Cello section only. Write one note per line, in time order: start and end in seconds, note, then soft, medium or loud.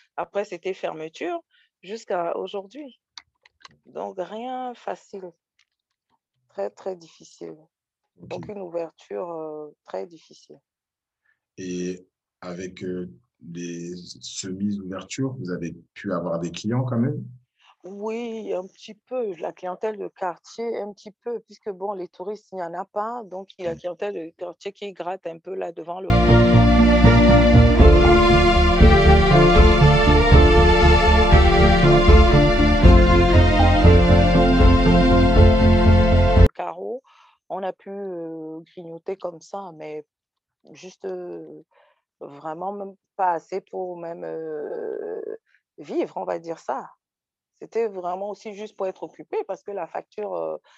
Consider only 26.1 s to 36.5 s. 26.10 26.54 F3 medium
26.54 27.80 D4 medium
27.79 28.80 F4 loud
28.81 29.30 G4 medium
29.31 29.81 F4 medium
29.81 30.18 A4 medium
30.19 30.32 A#4 medium
30.32 31.33 A4 loud
31.33 31.82 G4 medium
31.84 32.34 F4 medium
32.34 32.84 D4 medium
32.84 33.34 F4 medium
33.34 33.84 D#4 medium
33.84 34.35 D4 medium
34.35 35.36 C4 medium
35.36 36.47 A3 medium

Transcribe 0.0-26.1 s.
Après, c'était fermeture jusqu'à aujourd'hui. Donc, rien facile. Très, très difficile. Donc, une ouverture euh, très difficile. Et avec des semis-ouvertures, vous avez pu avoir des clients quand même? Oui, un petit peu. La clientèle de quartier, un petit peu, puisque bon, les touristes, il n'y en a pas. Donc, il y a la clientèle de quartier qui gratte un peu là devant le